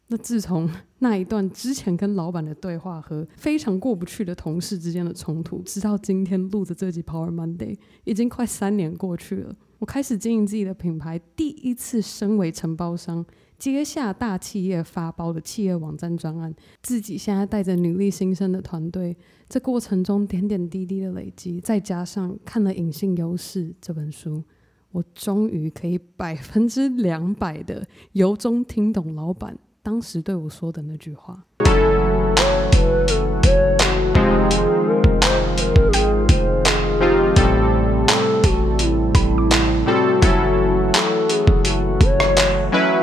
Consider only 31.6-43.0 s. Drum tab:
HH |x---x-x-x-x-x---|x---x-x-x-x-x---|x---x-x-x-x-x---|x---x-x-x-x-x---|
CP |----x-------x---|----x-------x---|----x-------x---|----x-------x---|
SD |----------------|----------------|----------------|-----------r----|
BD |o-----o---o---o-|---o---o--o-----|o-----o---o-----|o------o--o-----|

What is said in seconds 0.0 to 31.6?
那自从 那一段之前跟老板的对话和非常过不去的同事之间的冲突，直到今天录的这集 Power Monday，已经快三年过去了。我开始经营自己的品牌，第一次身为承包商接下大企业发包的企业网站专案，自己现在带着女力新生的团队，这过程中点点滴滴的累积，再加上看了《隐性优势》这本书。我终于可以百分之两百的由衷听懂老板当时对我说的那句话。